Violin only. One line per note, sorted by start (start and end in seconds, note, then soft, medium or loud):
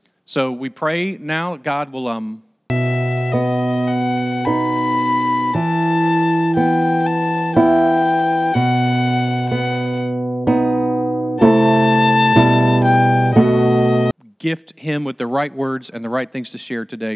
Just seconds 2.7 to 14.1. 2.70 3.34 E5 medium
3.32 3.89 D#5 soft
3.87 4.47 F#5 medium
4.45 5.55 B5 medium
5.54 6.56 A5 medium
6.56 7.08 G5 medium
7.06 7.56 A5 medium
7.56 8.56 G5 medium
8.54 9.49 F#5 medium
9.50 9.97 F#5 medium
11.40 12.80 A5 loud
12.85 13.35 G5 medium
13.36 14.11 D#5 medium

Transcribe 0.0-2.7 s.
So we pray now God will um,